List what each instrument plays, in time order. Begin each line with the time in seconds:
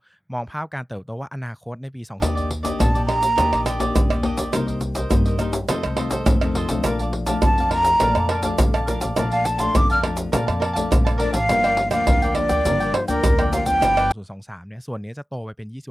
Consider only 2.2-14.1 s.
2.20 upright bass D#2, nylon-string guitar D#3 A#3 D4 G4, cavaquinho D4 G4 D5 D#5, pandeiro, tamborim, shaker, surdo
2.35 cavaquinho G4 D5 D#5, pandeiro, shaker, surdo
2.50 muted cavaquinho stroke, pandeiro
2.63 nylon-string guitar A#3 D4 G4, cavaquinho G4 D5 D#5, pandeiro, shaker, surdo
2.79 upright bass A#1, nylon-string guitar A#2, flute A5, pandeiro, tamborim, shaker, surdo
2.95 cavaquinho G4 D5 D#5, pandeiro, shaker
3.06 nylon-string guitar A#3 D4 G4, cavaquinho D4 G4 D5 D#5, flute A#5, pandeiro, tamborim
3.21 muted cavaquinho stroke, pandeiro, shaker
3.36 upright bass D#2, nylon-string guitar D#3 A#3 D4 G4, cavaquinho D4 G4 D5 D#5, pandeiro, tamborim, shaker, surdo
3.52 upright bass A#1, cavaquinho G4 D5 D#5, pandeiro, tamborim, shaker
3.66 cavaquinho D4 G4 D5 D#5, pandeiro, tamborim, shaker
3.79 nylon-string guitar A#3 D4 G4, cavaquinho G4 D5 D#5, pandeiro, shaker, surdo
3.95 upright bass D#2, nylon-string guitar A#2, pandeiro, tamborim, shaker, surdo
4.10 cavaquinho G4 D5 D#5, pandeiro, tamborim, shaker
4.23 nylon-string guitar A#3 D4 G4, cavaquinho D4 G4 D5 D#5, pandeiro, surdo
4.37 upright bass D#2, cavaquinho G4 D5 D#5, pandeiro, shaker, surdo
4.52 upright bass C2, nylon-string guitar C3 A#3 D#4 G4, cavaquinho D#4 A#4 C5 D#5, pandeiro, tamborim, shaker, surdo
4.67 cavaquinho A#4 C5 D#5, pandeiro, shaker, surdo
4.81 muted cavaquinho stroke, pandeiro, shaker
4.95 cavaquinho A#4 C5 D#5, pandeiro, shaker, surdo
5.10 nylon-string guitar G2 A#3 D#4 G4, upright bass G2, pandeiro, tamborim, shaker, surdo
5.25 cavaquinho A#4 C5 D#5, pandeiro, shaker
5.39 nylon-string guitar A#3 D#4 G4, cavaquinho D#4 A#4 C5 D#5, pandeiro, tamborim, shaker
5.53 pandeiro, shaker
5.68 nylon-string guitar F2 D#3 A3 C4, upright bass F2, cavaquinho F4 A4 C5 D#5, pandeiro, tamborim, shaker, surdo
5.83 upright bass C2, cavaquinho A4 C5 D#5, pandeiro, tamborim, shaker
5.97 nylon-string guitar D#3 A3 C4, cavaquinho F4 A4 C5 D#5, pandeiro, tamborim
6.11 cavaquinho A4 C5 D#5, pandeiro, shaker, surdo
6.26 upright bass F2, nylon-string guitar C3 D#3 A3 C4, pandeiro, tamborim, shaker, surdo
6.41 nylon-string guitar D#3 A3 C4, cavaquinho A4 C5 D#5, pandeiro, tamborim, shaker
6.55 cavaquinho F4 A4 C5 D#5, pandeiro, surdo
6.69 upright bass B1, nylon-string guitar F3 A3 D4, cavaquinho A4 C5 D#5, pandeiro, shaker, surdo
6.84 upright bass A#1, nylon-string guitar A#2, cavaquinho A#4 D5 F5 A5, pandeiro, tamborim, shaker, surdo
6.99 cavaquinho D5 F5 A5, pandeiro, shaker, surdo
7.13 muted cavaquinho stroke, pandeiro
7.26 nylon-string guitar F3 A3 D4, cavaquinho D5 F5 A5, pandeiro, shaker, surdo
7.42 upright bass F2, nylon-string guitar F2, flute A5, pandeiro, tamborim, shaker, surdo
7.58 cavaquinho D5 F5 A5, pandeiro, shaker
7.71 nylon-string guitar F3 A3 D4, cavaquinho A#4 D5 F5 A5, flute A#5, pandeiro, tamborim
7.85 muted cavaquinho stroke, pandeiro, shaker
8.00 upright bass A#1, nylon-string guitar A#2 F3 A3 D4, cavaquinho A#4 D5 F5 A5, pandeiro, tamborim, shaker, surdo
8.15 upright bass F2, cavaquinho D5 F5 A5, pandeiro, tamborim, shaker
8.29 cavaquinho A#4 D5 F5 A5, pandeiro, tamborim
8.43 nylon-string guitar F3 A3 D4, cavaquinho D5 F5 A5, pandeiro, shaker, surdo
8.58 upright bass A#1, nylon-string guitar F2, pandeiro, tamborim, shaker, surdo
8.74 cavaquinho D5 F5 A5, pandeiro, tamborim, shaker
8.87 nylon-string guitar F3 A3 D4, cavaquinho A#4 D5 F5 A5, pandeiro, shaker, surdo
9.01 upright bass A#1, cavaquinho D5 F5 A5, pandeiro, shaker, surdo
9.16 upright bass A#1, nylon-string guitar A#2 F3 A3 D4, cavaquinho A#4 D5 F5 A5, pandeiro, tamborim, shaker, surdo
9.32 cavaquinho D5 F5 A5, flute F5, pandeiro, shaker, surdo
9.45 flute A5, muted cavaquinho stroke, pandeiro, shaker
9.58 nylon-string guitar F3 A3 D4, cavaquinho D5 F5 A5, flute C6, pandeiro, shaker, surdo
9.75 upright bass F2, nylon-string guitar F2, flute D6, pandeiro, tamborim, shaker, surdo
9.90 cavaquinho D5 F5 A5, flute F6, pandeiro, shaker
10.02 nylon-string guitar F3 A3 D4, cavaquinho A#4 D5 F5 A5, pandeiro, tamborim
10.17 muted cavaquinho stroke, pandeiro, shaker
10.32 upright bass A#1, nylon-string guitar A#2 F3 A3 D4, cavaquinho A#4 D5 F5 A5, pandeiro, tamborim, shaker, surdo
10.47 upright bass F2, cavaquinho D5 F5 A5, pandeiro, tamborim, shaker
10.60 cavaquinho A#4 D5 F5 A5, pandeiro, tamborim
10.73 nylon-string guitar F3 A3 D4, cavaquinho D5 F5 A5, pandeiro, shaker, surdo
10.91 upright bass A#1, nylon-string guitar F2, pandeiro, tamborim, shaker, surdo
11.05 cavaquinho D5 F5 A5, pandeiro, tamborim, shaker
11.18 nylon-string guitar F3 A3 D4, cavaquinho A#4 D5 F5 A5, flute D5, pandeiro
11.33 upright bass A1, cavaquinho D5 F5 A5, flute F5, pandeiro, shaker, surdo
11.48 upright bass G1, nylon-string guitar G2 F3 A#3 D4, cavaquinho F4 A#4 D5 G5, pandeiro, tamborim, shaker, surdo
11.64 cavaquinho A#4 D5 G5, pandeiro, tamborim, shaker
11.77 muted cavaquinho stroke, pandeiro
11.91 upright bass D2, nylon-string guitar F3 A#3 D4, cavaquinho A#4 D5 G5, flute F5, pandeiro, tamborim, shaker
12.07 upright bass D2, nylon-string guitar D3, cavaquinho F4 A#4 D5 G5, pandeiro, tamborim, shaker, surdo
12.22 cavaquinho A#4 D5 G5, pandeiro, shaker
12.35 nylon-string guitar F3 A#3 D4, flute D5, pandeiro, tamborim
12.49 upright bass D2, cavaquinho A#4 D5 G5, pandeiro, shaker
12.65 upright bass G1, nylon-string guitar G2 F3 A#3 D4, cavaquinho F4 A#4 D5 G5, pandeiro, shaker, surdo
12.80 cavaquinho A#4 D5 G5, pandeiro, shaker
12.94 flute C5, muted cavaquinho stroke, pandeiro, tamborim
13.08 upright bass D2, nylon-string guitar F3 A#3 D4, flute A#4, cavaquinho A#4 D5 G5, pandeiro, shaker
13.24 upright bass D2, nylon-string guitar D3, pandeiro, tamborim, shaker, surdo
13.39 nylon-string guitar F3 A#3 D4, cavaquinho A#4 D5 G5, pandeiro, tamborim, shaker
13.53 cavaquinho F4 A#4 D5 G5, flute F5, pandeiro, shaker
13.66 upright bass D2, nylon-string guitar F3 B3 D4, flute G5, pandeiro, shaker
13.81 upright bass G1, nylon-string guitar G2, cavaquinho F4 G4 B4 D5, pandeiro, tamborim, shaker, surdo
13.97 cavaquinho G4 B4 D5, pandeiro, tamborim, shaker